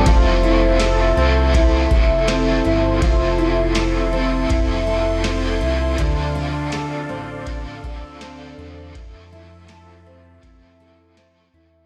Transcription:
Already playing: C4 D4 A4 A5
0.05 F1 F3 C4 E4 A4 E5 C6, kick, ride
0.43 E4
0.80 A4, snare, ride, tambourine
1.16 C2 C4 E4 A4
1.21 C4
1.53 F3 C4 E4, kick, ride
1.58 A4
1.91 F1 A4, kick
2.27 F3 C4 E4, snare, ride, tambourine
2.32 A4
2.65 G1 E4
3.01 F1 F3 C4 E4 A4, kick, ride
3.38 E4
3.75 A4, snare, ride, tambourine
4.12 C4 E4 A4
4.17 C4
4.49 F1 F3 C4 E4, kick, ride
4.54 A4
4.87 A4
5.23 F3 C4 E4, snare, ride, tambourine
5.28 A4
5.61 C2 E4
5.96 D2 D3 F3 A4 D5 F5, kick, ride
6.01 C4 D4 A4
6.35 D4
6.72 A4, snare, ride, tambourine
7.09 A1 C4
7.46 F3 C4 D4, kick, ride
7.50 A4
7.83 D2 A4, kick
8.21 C4 D4 A4, snare, ride, tambourine
8.58 E2 D4
8.93 F2 F3 C4 E5 A5, kick, ride
8.98 E4 A4
9.33 E4
9.68 A4, snare, ride, tambourine
10.06 C4
10.41 F2 F3 C4 E4, kick, ride
10.46 A4
10.80 A4
11.17 C4 E4 A4, snare, ride, tambourine
11.53 E2 E4

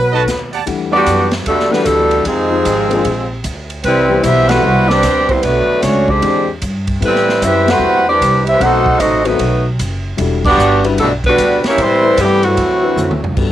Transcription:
Already playing: B1 F#3 B3 B4
0.12 F#3 B3 D#4 F#4 A4 B4 D#5 A5
0.27 D#2, snare, closed hi-hat
0.53 G4 D5 F#5 A5, open hi-hat
0.66 E2 E3 G3 A3 D4 F#5, kick, ride
0.92 G3 B3 D4 F#4 G4 D5
1.06 F#2, kick, hi-hat pedal, ride
1.31 snare, ride
1.46 E2 B2 D3 G3 A3 D4 F#4 A4, kick, ride
1.60 snare
1.71 D3 E3 G3 A3 B3 D4 F#4 A4 B4, snare
1.85 D2 B2 D3 G3 A3 D4 F#4 A4, kick, hi-hat pedal, ride
2.11 ride
2.25 F2 C3 D#3 F3 G#3 C4 D#4 G#4, kick, ride
2.50 F3 G#3 C4 D#4 G#4
2.65 G#1, kick, hi-hat pedal, ride
2.90 F3 A#3 C4 D4 G#4, ride
3.05 A#1, kick, ride
3.44 D2, kick, hi-hat pedal, ride
3.70 ride
3.84 C2 E3 G3 C4 E4 B4, kick, ride
4.09 E3 G3 B3 C4 G4
4.23 B1 G3 B3 C4 E4 G4 B4 E5, kick, hi-hat pedal, ride
4.49 B2 E3 G3 B3 C4 E4 F#4 A4 B4 C5 F#5, snare, ride
4.63 C2
4.89 G3 C4 D4 G4 B4 D5, snare
5.03 D2, kick, snare, hi-hat pedal, ride
5.29 E3 G3 B3 C4 E4 C5, kick, ride
5.43 B1 D3 F#3 A3 B3 D4 F#4 B4, ride
5.67 muted upright bass stroke
5.82 C#2 F#3 A3 C#4 D4 F#4 C#5, kick, snare, hi-hat pedal, ride
6.08 D3 G#3 C4 D4 G4 G#4 D5, kick
6.22 E2 E3 G#3 C4 D4 G4, ride
6.62 G2, kick, hi-hat pedal, ride
6.87 kick, ride
7.00 A2 G3 B3 C4 E4 A4, kick, ride
7.04 E3 G3 C4 E4 B4
7.15 snare
7.29 snare
7.41 F#2 G3 C4 E4 G4 B4 E5, kick, hi-hat pedal, ride
7.66 G3 B3 C4 E4 F#4 A4 B4, snare, ride
7.70 E4 C5 F#5
7.79 E2
8.08 E3 G3 C4 D4 G4 B4 D5
8.21 C2, kick, hi-hat pedal, ride
8.46 G3 C4 E4 G4 B4 E5, ride
8.60 B1 F#3 A3 B3 C4 D#4 F#4 A4 C5 F#5, kick, ride
8.86 kick
8.99 A1 F#3 A3 C4 D#4 F#4 A4 D#5, kick, hi-hat pedal, ride
9.25 D#3 F#3 A3 B3 C4 D#4 F#4 A4 B4, ride
9.39 B1, kick, ride
9.79 F#1, kick, hi-hat pedal, ride
10.17 E1 G3 D4 E4 F#4 A4, kick, ride
10.45 G3 B3 D4 F#4 G4 D5, kick, crash
10.58 G1, hi-hat pedal
10.83 G3 D4 E4 F#4 B4, ride
10.98 B1 B2 D3 G3 A3 D4 F#4 A4, kick, ride
11.24 D3 G3 B3 D4 F#4 B4, kick, ride
11.38 D2, kick, hi-hat pedal, ride
11.63 A#3 C#4 E4 G4 C#5, muted upright bass stroke, snare, ride
11.77 A2 E3 G3 C4, kick, ride
11.82 G3 E4 B4 C5
12.03 A3 C4 E4 G4 B4
12.17 G2 C3 E3 G3 B3, kick, hi-hat pedal, ride
12.22 E3 C4 G4
12.43 A2 C3 E3 F#3 A3 C4 F#4, ride
12.57 D2, kick, ride
12.83 F#3 C4 D4 E4 B4
12.96 F#2, hi-hat pedal, high tom
13.10 D2, high tom
13.23 C2, floor tom
13.36 G2 G3 B3 D4 F#4 A4, kick, crash

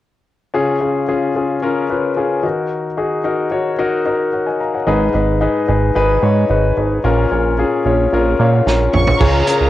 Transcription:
0.54 C#3 C#4 F4 G#4
0.81 C#4 F4 G#4
1.08 C#4 F4 G#4
1.35 C#4 F4 G#4
1.62 C#4 F4 A#4
1.90 C#4 F4 B4
2.16 C#4 F4 G#4
2.43 D#3 D#4 F#4 A#4
2.97 D#4 F#4 G#4
3.24 D#4 F#4 A#4
3.51 D#4 F#4 C#5
3.79 D#4 F#4 A#4
4.06 D#4 F#4 A#4
4.33 C#5 F#5
4.46 D#5 G#5
4.60 F5 A#5
4.74 C#5 F#5
4.87 G#1 G#2 D#4 G#4 B4
5.14 G#1 D#4 G#4 B4
5.41 D#4 G#4 B4
5.68 G#1 D#4 G#4 B4
5.95 G#1 D#4 G#4 B4
6.22 G#2 D#4 G#4 C#5
6.49 G#1 D#4 G#4 B4
6.77 G#1 D#4 G#4 B4
7.04 A#1 A#2 C#4 F4 A#4
7.31 A#1 C#4 F4 C#5
7.58 C#4 F4 G#4
7.85 A#1 C#4 F4 C#5
8.12 A#1 C#4 F4 A#4
8.39 A#2 C#4 F4 C#5 F5
8.54 F#5
8.66 A#1 C#4 F4 C#5 A#5, snare
8.93 A#1 C#4 F4 C#5 C#6, mid tom
9.07 floor tom
9.20 C#2 C#3 C#4 F4 G#4 C#5 A#5, kick, crash
9.47 C#4 F4 G#4 A#4, hi-hat pedal, open hi-hat
9.61 C#2

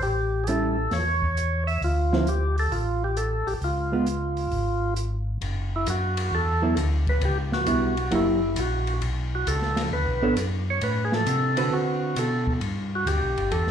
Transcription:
0.02 A1 G4, open hi-hat
0.44 G#4, closed hi-hat
0.48 G3 C#4 E4 A4
0.91 E2 C#5, snare, open hi-hat
1.22 kick
1.37 closed hi-hat
1.67 E5, open hi-hat
1.81 D2 F4, open hi-hat
2.12 D3 F3 C4 E4, snare
2.27 G4, closed hi-hat
2.58 A4, open hi-hat
2.72 A1 F4, open hi-hat
3.04 G4
3.17 A4, closed hi-hat
3.47 A1 G4, open hi-hat
3.61 C#2 F4, open hi-hat
3.92 G#3 B3 F4
4.06 closed hi-hat
4.37 open hi-hat
4.51 G#1, open hi-hat
4.96 closed hi-hat
5.41 F#1, ride
5.76 E4
5.86 F#2 F#4, hi-hat pedal, ride
6.17 ride
6.31 E2 A4
6.62 F#3 B3 E4 A4
6.76 D2, hi-hat pedal, ride
7.07 B4, kick, ride
7.21 C#2 G4, ride
7.52 F#4, snare
7.66 B1 G3 B3 E4, hi-hat pedal, ride
7.97 ride
8.11 F#1 F#3 A#3 E4 G4, ride
8.15 E4
8.56 A#1 F#4, hi-hat pedal, ride
8.87 ride
9.01 B1, ride
9.35 F#4
9.47 C#2 A4, hi-hat pedal, ride
9.62 snare
9.76 snare, ride
9.92 D2 B4
10.06 B1
10.21 A1 B3 D4 A4 C#5
10.36 F#2, hi-hat pedal, ride
10.70 C#5
10.81 A2 B4, ride
11.05 G#4
11.12 A4, snare
11.26 C3, hi-hat pedal, ride
11.57 D3 C4 F#4 B4, ride
11.71 D3 F#4
12.16 B2 A4, hi-hat pedal, ride
12.47 kick
12.61 G2, ride
12.95 F#4
13.06 D2 G4, hi-hat pedal, ride
13.22 B1
13.37 G1, ride
13.51 E2 A4, ride
13.67 snare

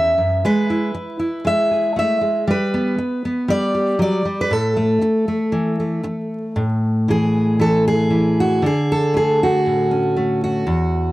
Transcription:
Already playing: E2 C#4 E4 E5
0.18 F#2
0.45 G#3 B4
0.70 E4
0.94 muted steel-string acoustic guitar stroke
1.19 E4
1.45 G#3 E5
1.71 G#4
1.96 A3 E5
2.21 G#3
2.47 G3 B4
2.74 B3
2.98 muted steel-string acoustic guitar stroke
3.25 B3
3.48 G3 D5
3.75 G4
3.99 F#3 D5
4.25 G3
4.41 B4
4.51 A2 A4
4.77 A3
5.02 muted steel-string acoustic guitar stroke
5.28 A3
5.52 E3
5.80 A3
6.03 muted steel-string acoustic guitar stroke
6.56 A2
7.08 E3 G#4
7.59 E3 A4
7.88 G#4
8.10 E3
8.40 F#4
8.62 D3
8.66 G#4
8.92 A4
9.14 A3 G#4
9.43 F#4
9.66 A2
9.91 C#4
10.17 A3
10.44 F#4
10.67 E2

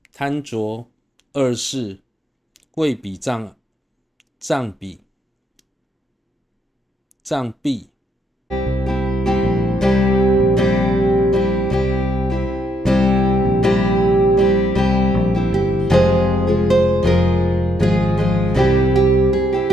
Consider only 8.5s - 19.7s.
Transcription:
Already playing: C2 G3 C4 E4 G4
8.66 C2
8.86 C4 E4 G4
9.26 C3 G3 C4 E4 G4
9.43 A#1
9.81 C2 C3 G3 C4 E4 G4
10.40 A#1
10.57 C3 G3 C4 E4 G4
11.33 G3 C4 E4 G4
11.70 C2 G3 C4 E4 G4
12.30 C4 E4 G4
12.85 C2 C3 G3 C4 E4 G4
13.45 A#1
13.63 C3 G3 C4 E4 G4
14.37 G3 C4 E4 G4
14.75 C2 G3 C4 E4 G4
15.14 A#1
15.35 C4 E4 G4
15.52 G1 G4
15.90 F1 F2 C3 F3 G#3 F4 G#4 C5
16.47 F3 G#3 F4 G#4
16.70 C5
17.03 F1 F3 G#3 F4 G#4
17.07 A#4
17.79 G#1 F3 G#3 F4 G#4
18.17 F3 G#3 F4 G#4
18.54 C2 C3 G3 C4 E4 G4
18.96 G4
19.33 G#4
19.53 C4 E4 G4

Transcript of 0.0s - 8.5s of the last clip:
贪着二事，未比障障比障蔽。